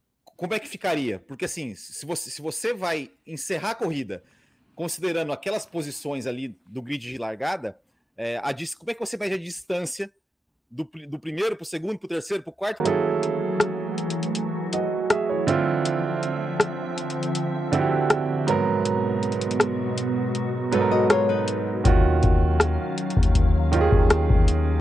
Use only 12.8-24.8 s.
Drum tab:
HH |x-----------x-----------x-----------x---x---x---x-----------x-----------x-----------x-----------|x-----------x-----------x-----------x---x---x---x-----------x-----------x-----------x-----------|x-----------x--x--x--x--x-----------x-----------x-----------x-----------x-----------x-----------|x-----------x-----------x-----------x---x---x---x-----------x-----------x-----------x-----------|
SD |------------------------r-----------------------------------------------r-----------------------|------------------------r-----------------------------------------------r-----------------------|------------------------r-----------------------------------------------r-----------------------|------------------------r-----------------------------------------------r-----------------------|
BD |------------------------------------------------------------------------------------------------|------------------------------------------------------------------------------------------------|------------------------------------------------------------------------------------------------|o-----------o-----------------------------o-----o-----------------o-----------o-----------------|